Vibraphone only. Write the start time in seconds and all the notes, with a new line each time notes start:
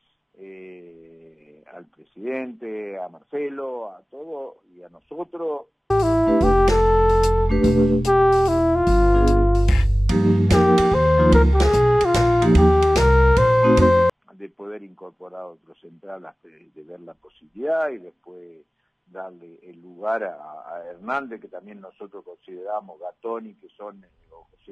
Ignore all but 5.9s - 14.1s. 6.26 A3 D4 G4 B4
7.50 A3 D4 G4 B4
7.63 A3 D4 G4 B4
9.14 B3 D4 F4 G#4
10.09 F3 A#3 D#4 G4
10.49 F3 A#3 D#4 A#4
11.18 F3 A#3 D#4 F4
12.41 F3 A#3 D#4 G4
13.63 A3 C4 D#4 F#4